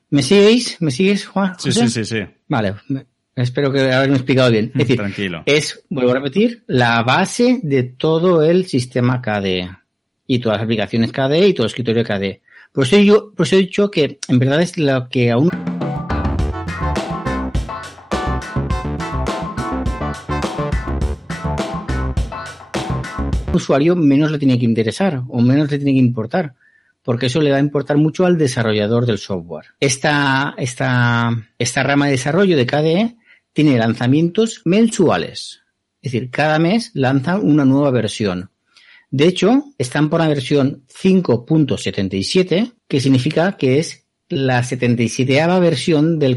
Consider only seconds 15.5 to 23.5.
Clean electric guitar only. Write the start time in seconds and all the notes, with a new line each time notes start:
15.52 muted clean electric guitar stroke
15.67 muted clean electric guitar stroke
15.81 D4 G4 B4 F#5
15.96 muted clean electric guitar stroke
16.09 D4 G4 B4 E5
16.24 muted clean electric guitar stroke
16.68 C4 F#4 A4 E5
16.97 C4 F#4 A4 E5
17.12 muted clean electric guitar stroke
17.26 C4 F#4 A4 F#5
17.40 muted clean electric guitar stroke
17.56 muted clean electric guitar stroke
17.69 C4 F#4 A4 E5
17.84 muted clean electric guitar stroke
17.98 muted clean electric guitar stroke
18.12 C4 F#4 A4 F#5
18.27 muted clean electric guitar stroke
18.41 C4 F#4 A4 E5
18.57 muted clean electric guitar stroke
19.00 C4 F#4 A4 E5
19.29 C4 F#4 A4 E5
19.44 muted clean electric guitar stroke
19.57 C4 F#4 A4 F#5
19.73 muted clean electric guitar stroke
19.86 muted clean electric guitar stroke
20.01 C4 F#4 A4 E5
20.16 muted clean electric guitar stroke
20.30 muted clean electric guitar stroke
20.43 C4 F#4 A4 F#5
20.58 muted clean electric guitar stroke
20.72 C4 F#4 A4 E5
20.87 muted clean electric guitar stroke
21.30 C4 F#4 A4 E5
21.58 C4 F#4 A4 E5
21.74 muted clean electric guitar stroke
21.88 C4 F#4 A4 F#5
22.03 muted clean electric guitar stroke
22.18 muted clean electric guitar stroke
22.32 C4 F#4 A4 E5
22.47 muted clean electric guitar stroke
22.60 muted clean electric guitar stroke
22.75 C4 F#4 A4 F#5
22.89 muted clean electric guitar stroke
23.04 C4 F#4 A4 E5
23.17 muted clean electric guitar stroke